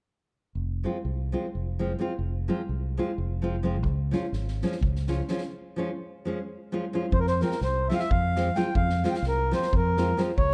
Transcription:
0.55 F1
0.84 F3 G#3 C4 F4
1.05 C2
1.32 F3 G#3 C4 F4
1.55 F1
1.79 F3 G#3 C4 F4
1.99 F3 G#3 C4 F4
2.19 F1
2.48 F3 G#3 C4 F4
2.69 C2
2.97 F3 G#3 C4 F4
3.18 F1
3.42 F3 G#3 C4 F4
3.63 F3 G#3 C4 F4
3.83 C#2, kick
4.11 F3 G#3 C#4 F4, snare
4.33 G#1, snare
4.48 snare
4.62 F3 G#3 C#4 F4, snare
4.72 snare
4.81 C#2, kick
4.96 snare
5.07 F3 G#3 C#4 F4, snare
5.28 F3 G#3 C#4 F4, snare
5.38 snare
5.76 F3 G#3 C#4 F4
6.25 F3 G#3 C#4 F4
6.72 F3 G#3 C#4 F4
6.93 F3 G#3 C#4 F4
7.12 F2 C5, kick
7.20 A#4
7.27 C5, snare
7.41 F3 G#3 C4 F4 A#4, snare
7.51 snare
7.61 C2 C5, snare
7.89 F3 G#3 C4 F4 E5, snare
7.95 F5
7.99 E5, snare
8.10 F2 F5, kick
8.36 F3 G#3 C4 F4, snare
8.55 F3 G#3 C4 F4 G5, snare
8.75 F2 F5, kick
8.90 snare
9.04 F3 G#3 C4 F4 F5, snare
9.11 G5, snare
9.17 F5
9.22 C2, snare
9.28 A#4
9.51 F3 G#3 C4 F4 C5, snare
9.62 snare
9.73 F2 A#4, kick
9.97 F3 G#3 C4 F4, snare
10.17 F3 G#3 C4 F4, snare
10.38 C#2 C#5, kick

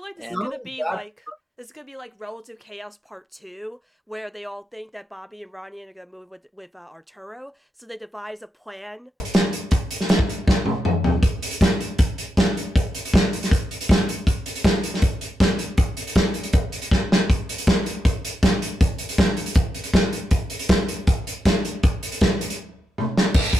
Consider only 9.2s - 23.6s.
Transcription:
9.25 closed hi-hat
9.34 snare, closed hi-hat
9.53 closed hi-hat
9.71 kick, closed hi-hat
9.91 closed hi-hat
10.01 snare
10.09 snare, closed hi-hat
10.19 kick
10.29 closed hi-hat
10.48 kick, snare
10.66 high tom
10.85 mid tom
11.04 floor tom
11.23 kick, closed hi-hat
11.42 closed hi-hat
11.51 closed hi-hat
11.61 kick, snare, closed hi-hat
11.81 closed hi-hat
11.99 kick, closed hi-hat
12.18 closed hi-hat
12.37 kick, snare, closed hi-hat
12.57 closed hi-hat
12.76 kick, closed hi-hat
12.95 closed hi-hat
13.05 closed hi-hat
13.14 kick, snare
13.33 closed hi-hat
13.43 snare, closed hi-hat
13.51 kick, closed hi-hat
13.71 closed hi-hat
13.81 closed hi-hat
13.89 kick, snare, closed hi-hat
14.09 closed hi-hat
14.27 kick, closed hi-hat
14.46 closed hi-hat
14.55 closed hi-hat
14.64 kick, snare, closed hi-hat
14.83 closed hi-hat
14.94 snare
15.02 kick, closed hi-hat
15.21 closed hi-hat
15.40 kick, snare, closed hi-hat
15.59 closed hi-hat
15.78 kick, closed hi-hat
15.97 closed hi-hat
16.07 closed hi-hat
16.15 kick, snare, closed hi-hat
16.34 closed hi-hat
16.43 closed hi-hat
16.53 kick, closed hi-hat
16.72 closed hi-hat
16.82 closed hi-hat
16.91 kick, snare
17.12 snare
17.30 kick, closed hi-hat
17.49 closed hi-hat
17.58 closed hi-hat
17.67 kick, snare, closed hi-hat
17.86 closed hi-hat
18.05 kick, closed hi-hat
18.25 closed hi-hat
18.43 kick, snare, closed hi-hat
18.62 closed hi-hat
18.81 kick, closed hi-hat
18.98 closed hi-hat
19.09 closed hi-hat
19.18 kick, snare
19.37 closed hi-hat
19.46 closed hi-hat
19.54 kick, closed hi-hat
19.74 closed hi-hat
19.84 closed hi-hat
19.94 kick, snare, closed hi-hat
20.13 closed hi-hat
20.31 kick, closed hi-hat
20.50 closed hi-hat
20.59 closed hi-hat
20.69 kick, snare, closed hi-hat
20.88 closed hi-hat
21.07 kick, closed hi-hat
21.27 closed hi-hat
21.45 kick, snare, closed hi-hat
21.65 closed hi-hat
21.83 kick, closed hi-hat
22.03 closed hi-hat
22.12 closed hi-hat
22.21 kick, snare, closed hi-hat
22.41 closed hi-hat
22.50 closed hi-hat
22.98 high tom
23.17 snare
23.34 kick, crash
23.44 closed hi-hat
23.53 kick, closed hi-hat

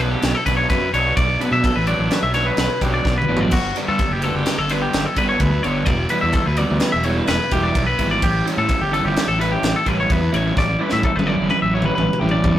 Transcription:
Already playing: B1
0.00 B2 F#3 B3 D4 B4
0.11 G4
0.22 B1, snare, ride
0.35 A4
0.46 B1 B2 F#3 B3 D4 B4, kick, snare, ride
0.57 C#5
0.70 F#2 B4, kick, snare, ride
0.93 B1 B2 F#3 B3 D4 C#5, ride
1.17 B1 D5, kick, ride
1.40 B2 F#3 B3 D4 B4, ride
1.51 B2 E5
1.64 A4, kick, ride
1.75 A1 B4
1.87 B2 F#3 B3 D4 D5, ride
1.98 A1
2.11 B4, snare, ride
2.23 B1 E5
2.34 B2 F#3 B3 D4 C#5, snare, ride
2.46 B4
2.57 B1 B4, snare, ride
2.81 B1 B2 F#3 B3 D4 G4, kick, ride
2.94 D5
3.05 B1, kick, snare
3.18 B4
3.22 mid tom
3.29 A1 B2 F#3 B3 D4
3.37 floor tom
3.41 D5
3.51 G1 F#4, kick, crash, splash
3.76 D3 G3 B3 D4, snare, ride
3.88 G2 A4
3.99 kick, snare, ride
4.11 F#1 G4
4.22 D3 G3 B3 D4 A4, ride
4.34 F#1 G4
4.46 snare, ride
4.58 G1 A4
4.69 D3 G3 B3 D4 B4, snare, ride
4.82 G4
4.93 G1, snare, ride
5.06 A4
5.16 G1 D3 G3 B3 D4 B4, kick, ride
5.29 C#5
5.40 D2 B4, kick, ride
5.63 G1 D3 G3 B3 D4 C#5, ride
5.86 E1 D5, kick, ride
6.09 E3 G3 B3 E4 B4, ride
6.21 E2 E5
6.33 A4, kick, snare, ride
6.46 D2 B4
6.57 E3 G3 B3 E4 D5, ride
6.70 D2
6.80 B4, snare, ride
6.92 E1 E5
7.03 E3 G3 B3 E4 C#5, ride
7.18 B4
7.27 E1 B4, snare, ride
7.51 E1 E3 G3 B3 E4 G4, kick, ride
7.63 D5
7.75 B1, kick, ride
7.87 B4
7.99 G#1 E3 G3 B3 E4, kick, ride
8.11 D5
8.22 A1 G4, kick, ride
8.45 E3 G3 C#4 E4, snare, ride
8.57 A2 A4
8.69 kick, snare, ride
8.81 G1 G4
8.92 E3 G3 C#4 E4 A4, ride
9.05 G1 G4
9.16 snare, ride
9.27 A1 A4
9.39 E3 G3 C#4 E4 B4, snare, ride
9.52 G4
9.63 A1, snare, ride
9.76 A4
9.86 A1 E3 G3 C#4 E4 B4, kick, ride
10.00 C#5
10.10 E2 B4, kick, ride
10.32 A1 E3 G3 C#4 E4 C#5, ride
10.57 A1 D5, kick, snare
10.80 E3 G3 C#4 E4 B4
10.90 A2 E5, snare
11.03 A4, kick
11.16 G1 B4, high tom
11.27 E3 G3 C#4 E4 D5
11.40 G1
11.50 B4, high tom
11.62 A1 E5
11.74 E3 G3 C#4 E4 C#5
11.82 B4, mid tom
11.95 A1 B4, mid tom
12.13 mid tom
12.20 A1 E3 G3 C#4 E4 G4
12.29 D5, mid tom
12.44 E2, kick, floor tom

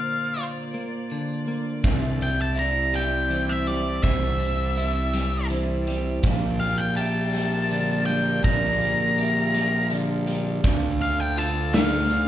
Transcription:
Already playing: A#2 D3 A#3 F4 C5 D5 F5
0.38 F4
0.74 A#3
1.11 D3
1.48 A#3
1.84 C2 C3 C4 G4 E5, kick, closed hi-hat
2.21 G5, closed hi-hat
2.42 A5
2.56 E4 D5 A#5, closed hi-hat
2.93 G3 G5, closed hi-hat
3.30 E3 C5, closed hi-hat
3.49 E5
3.66 G3 D5, closed hi-hat
4.03 C2 C3 C5 E5, kick, closed hi-hat
4.40 closed hi-hat
4.77 E4 E5, closed hi-hat
5.14 G3, closed hi-hat
5.50 E3 C5, closed hi-hat
5.87 G3, closed hi-hat
6.23 A#1 A#2 A#3 A#4 D5 F5 G5, kick, closed hi-hat
6.60 F5, closed hi-hat
6.78 G5
6.97 G4 E5 A5, closed hi-hat
7.33 G3, closed hi-hat
7.70 D3 D5, closed hi-hat
8.06 G3 G5, closed hi-hat
8.43 A#1 A#2 F4 A#5, kick, closed hi-hat
8.81 closed hi-hat
9.18 G4 E5, closed hi-hat
9.54 G3, closed hi-hat
9.90 D3 D5, closed hi-hat
10.27 G3, closed hi-hat
10.62 D2 D3 D4 A4 F5, kick, closed hi-hat
11.01 F5, closed hi-hat
11.20 G5
11.37 F4 A5 E6, closed hi-hat
11.74 A3 F5, snare, closed hi-hat
12.10 D3 D5, closed hi-hat

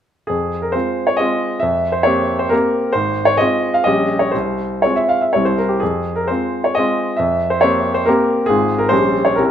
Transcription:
0.27 F2 G#4
0.62 A#4
0.72 G#3 C4 F4 C5
1.07 C#5
1.17 G#3 C4 F4 D#5
1.60 F2 E5
1.92 C5
2.03 A#3 C4 G4 C#5
2.39 C5
2.49 A#3 C4 G4 A#4
2.93 G#1 C5
3.25 C#5
3.37 G#3 C4 F4 D#5
3.74 F5
3.84 A#1 G3 C#4 G4 D#5
4.19 C#5
4.31 C2 C5
4.82 G#3 C4 F4 C#5
4.96 E5
5.09 F5
5.21 E5
5.33 C2 G3 C4 E4 C#5
5.45 C5
5.58 A#4
5.69 G4
5.80 F2 G#4
6.16 A#4
6.28 G#3 C4 F4 C5
6.64 C#5
6.75 G#3 C4 F4 D#5
7.17 F2 E5
7.50 C5
7.61 A#3 C4 G4 C#5
7.94 C5
8.06 A#3 C4 G4 A#4
8.46 G#1 G#3 C4 F4 G#4
8.78 A#4
8.89 A#1 G3 C#4 G4 C5
9.25 C#5
9.35 C2 G3 C4 E4 A#4

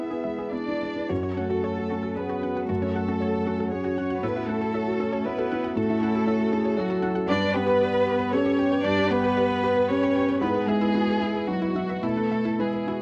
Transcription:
Already playing: B3 E4 G#4 B4 E5
0.10 E4 G#4 B4
0.24 G#3 E5
0.38 E4 G#4 B4
0.52 B3 D4 E4 D5
0.68 E4 B4
0.83 G#3
0.96 E4 B4
1.09 F#2 C#4 F#4 C#5 F#5
1.23 F#4 C#5
1.36 A3 C#4 A4 F#5
1.50 F#4
1.63 A4 C#5
1.77 F#4
1.90 C#4 F#4
2.03 F#4 A4
2.15 B3 G#4 B4 C#5
2.30 F#4
2.42 C#4 F#5
2.55 F#4 F#5
2.68 F#2 A3 F#4 A4
2.82 C#4 C#5
2.94 F#4 A4 F#5
3.08 C#4 F#4
3.20 C#5
3.34 F#4
3.46 C#4 F#4
3.58 F#4 A4
3.71 C#4 G#4 C#5
3.84 F#4
3.96 C#4 F#4 F#5
4.10 F#4 F#5
4.22 A2 B3 E4 A4 B4 E5
4.36 F#4 E5
4.47 A3 E4 A4 F#5
4.61 F#4 A4
4.73 F#4 C#5 E5
4.88 F#4
4.99 C#4 E4 A4
5.13 F#4 C#5
5.24 B3 E4 B4 C#5
5.38 F#4 A4
5.52 E4 F#5
5.64 F#4 F#5
5.76 A2 A3 F#4 A4
5.89 E4 E5
6.01 C#4 E4 F#5
6.15 F#4 A4
6.26 F#4 C#5 E5
6.40 F#4
6.52 E4 G#4 A4
6.64 F#4 C#5
6.77 F#3 F#4 A4 C#5
6.90 F#4 A4
7.02 E4 F#5
7.15 F#4 F#5
7.28 G2 B3 D4 G4 B4 D5
7.41 B4 D5
7.54 B3 G4 B4 G5
7.66 G4 B4
7.80 G4 D5
7.94 B4
8.06 G4
8.20 B4
8.32 C#4 G4 A4 C#5
8.46 G4 B4
8.58 G4 G5
8.72 B4 G5
8.84 G2 D4 G4 D5
8.98 G4 D5
9.10 B3 B4 G5
9.24 G4 B4
9.37 G4 B4 D5
9.50 B4
9.64 G4
9.76 B4
9.89 C#4 G4 C#5
10.03 G4 B4
10.16 G4 G5
10.29 B4 G5
10.40 G#2 B3 E4 G#4 B4
10.54 B4
10.65 G#3 E4 G#4 E5
10.81 E4 B4
10.94 E4 F#4 B4
11.08 B4
11.20 E4
11.34 G#4 B4
11.47 F#3 E4 F#4
11.61 E4 B4
11.75 E4 E5
11.89 B4 E5
12.02 B2 A3 E4 A4
12.17 E4 B4
12.31 B3 E5
12.45 E4 B4
12.59 G#3 E4 G#4 B4
12.73 B4
12.87 E4 F#4

